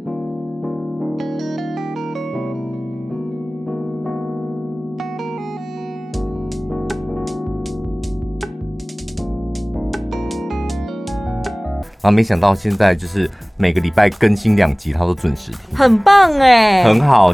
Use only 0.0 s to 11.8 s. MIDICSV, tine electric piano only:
0, 0, Header, 1, 2, 480
1, 0, Start_track
1, 0, Tempo, 759494
1, 39, Time_signature, 4, 2, 24, 8
1, 7477, End_track
2, 0, Start_track
2, 0, Title_t, "Tine electric piano"
2, 0, Program_c, 0, 4
2, 0, Control_c, 0, 64, 127
2, 34, Note_on_c, 0, 51, 76
2, 38, Note_on_c, 0, 55, 74
2, 40, Note_on_c, 0, 58, 67
2, 43, Note_on_c, 0, 61, 73
2, 47, Control_c, 0, 64, 0
2, 47, Note_on_c, 0, 65, 84
2, 174, Control_c, 0, 64, 127
2, 352, Note_off_c, 0, 51, 0
2, 354, Note_off_c, 0, 55, 0
2, 356, Note_off_c, 0, 58, 0
2, 357, Note_off_c, 0, 61, 0
2, 359, Note_off_c, 0, 65, 0
2, 393, Note_on_c, 0, 51, 76
2, 397, Note_on_c, 0, 55, 74
2, 399, Note_on_c, 0, 58, 69
2, 402, Note_on_c, 0, 61, 69
2, 406, Note_on_c, 0, 65, 87
2, 607, Note_off_c, 0, 51, 0
2, 609, Note_off_c, 0, 55, 0
2, 610, Note_off_c, 0, 58, 0
2, 611, Note_off_c, 0, 61, 0
2, 613, Note_off_c, 0, 65, 0
2, 631, Note_on_c, 0, 51, 81
2, 634, Note_on_c, 0, 55, 69
2, 637, Note_on_c, 0, 58, 76
2, 640, Note_on_c, 0, 61, 76
2, 643, Note_on_c, 0, 63, 85
2, 1467, Note_off_c, 0, 55, 0
2, 1472, Note_on_c, 0, 48, 91
2, 1475, Note_off_c, 0, 51, 0
2, 1475, Note_on_c, 0, 55, 75
2, 1478, Note_off_c, 0, 58, 0
2, 1478, Note_on_c, 0, 57, 81
2, 1480, Note_off_c, 0, 61, 0
2, 1481, Note_off_c, 0, 63, 0
2, 1481, Note_on_c, 0, 59, 84
2, 1484, Note_on_c, 0, 64, 95
2, 1489, Control_c, 0, 64, 0
2, 1587, Control_c, 0, 64, 127
2, 1897, Note_off_c, 0, 48, 0
2, 1898, Note_off_c, 0, 55, 0
2, 1900, Note_off_c, 0, 57, 0
2, 1901, Note_off_c, 0, 59, 0
2, 1903, Note_off_c, 0, 64, 0
2, 1954, Note_on_c, 0, 51, 79
2, 1957, Note_on_c, 0, 56, 73
2, 1961, Note_on_c, 0, 58, 70
2, 1964, Note_on_c, 0, 59, 70
2, 1966, Control_c, 0, 64, 0
2, 1966, Note_on_c, 0, 66, 85
2, 2060, Control_c, 0, 64, 127
2, 2273, Note_off_c, 0, 51, 0
2, 2274, Note_off_c, 0, 56, 0
2, 2276, Note_off_c, 0, 58, 0
2, 2278, Note_off_c, 0, 59, 0
2, 2279, Note_off_c, 0, 66, 0
2, 2314, Note_on_c, 0, 51, 79
2, 2317, Note_on_c, 0, 56, 74
2, 2320, Note_on_c, 0, 58, 72
2, 2323, Note_on_c, 0, 59, 69
2, 2325, Note_on_c, 0, 66, 82
2, 2527, Note_off_c, 0, 51, 0
2, 2529, Note_off_c, 0, 56, 0
2, 2530, Note_off_c, 0, 58, 0
2, 2532, Note_off_c, 0, 59, 0
2, 2533, Note_off_c, 0, 66, 0
2, 2555, Note_on_c, 0, 51, 78
2, 2557, Note_on_c, 0, 56, 70
2, 2559, Note_on_c, 0, 58, 72
2, 2563, Note_on_c, 0, 59, 69
2, 2565, Note_on_c, 0, 66, 91
2, 3399, Note_off_c, 0, 51, 0
2, 3400, Note_off_c, 0, 56, 0
2, 3401, Note_off_c, 0, 58, 0
2, 3403, Note_off_c, 0, 59, 0
2, 3405, Note_off_c, 0, 66, 0
2, 3873, Note_on_c, 0, 51, 75
2, 3876, Note_on_c, 0, 56, 69
2, 3879, Note_on_c, 0, 58, 70
2, 3882, Note_on_c, 0, 61, 67
2, 3885, Note_on_c, 0, 66, 86
2, 3888, Control_c, 0, 64, 0
2, 4014, Control_c, 0, 64, 127
2, 4192, Note_off_c, 0, 51, 0
2, 4194, Note_off_c, 0, 56, 0
2, 4195, Note_off_c, 0, 58, 0
2, 4197, Note_off_c, 0, 61, 0
2, 4198, Note_off_c, 0, 66, 0
2, 4231, Note_on_c, 0, 51, 82
2, 4234, Note_on_c, 0, 56, 70
2, 4237, Note_on_c, 0, 58, 69
2, 4240, Note_on_c, 0, 61, 69
2, 4244, Note_on_c, 0, 66, 90
2, 4446, Note_off_c, 0, 51, 0
2, 4447, Note_off_c, 0, 56, 0
2, 4449, Note_off_c, 0, 58, 0
2, 4450, Note_off_c, 0, 61, 0
2, 4452, Note_off_c, 0, 66, 0
2, 4474, Note_on_c, 0, 51, 74
2, 4476, Note_on_c, 0, 56, 70
2, 4480, Note_on_c, 0, 58, 73
2, 4482, Note_on_c, 0, 61, 69
2, 4486, Note_on_c, 0, 65, 69
2, 4524, Note_off_c, 0, 65, 0
2, 4528, Note_on_c, 0, 66, 86
2, 5319, Note_off_c, 0, 51, 0
2, 5320, Note_off_c, 0, 56, 0
2, 5322, Note_off_c, 0, 58, 0
2, 5323, Note_off_c, 0, 61, 0
2, 5346, Note_off_c, 0, 66, 0
2, 5796, Note_on_c, 0, 53, 75
2, 5800, Note_on_c, 0, 56, 70
2, 5803, Note_on_c, 0, 58, 68
2, 5805, Note_on_c, 0, 61, 70
2, 5806, Control_c, 0, 64, 0
2, 5809, Note_on_c, 0, 65, 88
2, 5934, Control_c, 0, 64, 127
2, 6114, Note_off_c, 0, 53, 0
2, 6115, Note_off_c, 0, 56, 0
2, 6117, Note_off_c, 0, 58, 0
2, 6118, Note_off_c, 0, 61, 0
2, 6120, Note_off_c, 0, 65, 0
2, 6154, Note_on_c, 0, 53, 73
2, 6158, Note_on_c, 0, 56, 72
2, 6162, Note_on_c, 0, 58, 70
2, 6165, Note_on_c, 0, 61, 71
2, 6167, Note_on_c, 0, 63, 88
2, 6367, Note_off_c, 0, 53, 0
2, 6369, Note_off_c, 0, 56, 0
2, 6371, Note_off_c, 0, 58, 0
2, 6373, Note_off_c, 0, 61, 0
2, 6374, Note_off_c, 0, 63, 0
2, 6395, Note_on_c, 0, 53, 76
2, 6398, Note_on_c, 0, 56, 69
2, 6400, Note_on_c, 0, 58, 73
2, 6404, Note_on_c, 0, 61, 68
2, 6407, Note_on_c, 0, 65, 89
2, 7000, Note_on_c, 0, 80, 74
2, 7111, Note_off_c, 0, 80, 0
2, 7119, Note_on_c, 0, 78, 68
2, 7231, Note_off_c, 0, 78, 0
2, 7239, Note_off_c, 0, 53, 0
2, 7240, Note_on_c, 0, 77, 68
2, 7241, Note_off_c, 0, 56, 0
2, 7242, Note_off_c, 0, 58, 0
2, 7244, Note_off_c, 0, 61, 0
2, 7245, Note_off_c, 0, 65, 0
2, 7352, Note_off_c, 0, 77, 0
2, 7360, Note_on_c, 0, 75, 67
2, 7471, Note_off_c, 0, 75, 0
2, 7477, End_track
0, 0, End_of_file